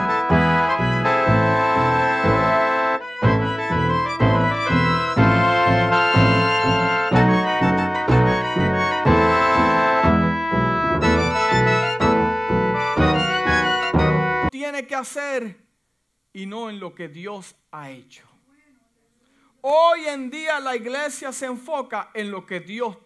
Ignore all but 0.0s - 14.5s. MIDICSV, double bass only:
0, 0, Header, 1, 2, 480
1, 0, Start_track
1, 0, Key_signature, 0, "minor"
1, 0, Tempo, 487013
1, 1260, Time_signature, 4, 2, 24, 8
1, 14285, End_track
2, 0, Start_track
2, 0, Title_t, "Double bass"
2, 0, Program_c, 0, 43
2, 294, Note_on_c, 0, 40, 97
2, 499, Note_off_c, 0, 40, 0
2, 778, Note_on_c, 0, 35, 50
2, 981, Note_off_c, 0, 35, 0
2, 1254, Note_on_c, 0, 33, 83
2, 1458, Note_off_c, 0, 33, 0
2, 1741, Note_on_c, 0, 28, 56
2, 1943, Note_off_c, 0, 28, 0
2, 2218, Note_on_c, 0, 33, 86
2, 2422, Note_off_c, 0, 33, 0
2, 3182, Note_on_c, 0, 33, 93
2, 3388, Note_off_c, 0, 33, 0
2, 3673, Note_on_c, 0, 28, 59
2, 3874, Note_off_c, 0, 28, 0
2, 4145, Note_on_c, 0, 33, 105
2, 4350, Note_off_c, 0, 33, 0
2, 4624, Note_on_c, 0, 28, 61
2, 4830, Note_off_c, 0, 28, 0
2, 5101, Note_on_c, 0, 33, 106
2, 5308, Note_off_c, 0, 33, 0
2, 5590, Note_on_c, 0, 33, 62
2, 5792, Note_off_c, 0, 33, 0
2, 6061, Note_on_c, 0, 33, 101
2, 6266, Note_off_c, 0, 33, 0
2, 6546, Note_on_c, 0, 33, 62
2, 6748, Note_off_c, 0, 33, 0
2, 7021, Note_on_c, 0, 35, 100
2, 7224, Note_off_c, 0, 35, 0
2, 7498, Note_on_c, 0, 30, 71
2, 7702, Note_off_c, 0, 30, 0
2, 7973, Note_on_c, 0, 35, 110
2, 8178, Note_off_c, 0, 35, 0
2, 8445, Note_on_c, 0, 30, 62
2, 8654, Note_off_c, 0, 30, 0
2, 8926, Note_on_c, 0, 40, 102
2, 9134, Note_off_c, 0, 40, 0
2, 9413, Note_on_c, 0, 40, 69
2, 9617, Note_off_c, 0, 40, 0
2, 9897, Note_on_c, 0, 40, 102
2, 10099, Note_off_c, 0, 40, 0
2, 10376, Note_on_c, 0, 35, 60
2, 10580, Note_off_c, 0, 35, 0
2, 10624, Note_on_c, 0, 38, 61
2, 10863, Note_off_c, 0, 38, 0
2, 10868, Note_on_c, 0, 40, 87
2, 11067, Note_off_c, 0, 40, 0
2, 11351, Note_on_c, 0, 35, 63
2, 11549, Note_off_c, 0, 35, 0
2, 11831, Note_on_c, 0, 40, 98
2, 12030, Note_off_c, 0, 40, 0
2, 12306, Note_on_c, 0, 35, 57
2, 12507, Note_off_c, 0, 35, 0
2, 12785, Note_on_c, 0, 39, 104
2, 12986, Note_off_c, 0, 39, 0
2, 13274, Note_on_c, 0, 39, 62
2, 13470, Note_off_c, 0, 39, 0
2, 13739, Note_on_c, 0, 39, 106
2, 13942, Note_off_c, 0, 39, 0
2, 14220, Note_on_c, 0, 39, 64
2, 14285, Note_off_c, 0, 39, 0
2, 14285, End_track
0, 0, End_of_file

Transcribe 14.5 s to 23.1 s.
tiene que hacer y no en lo que Dios ha hecho. Hoy en día la iglesia se enfoca en lo que Dios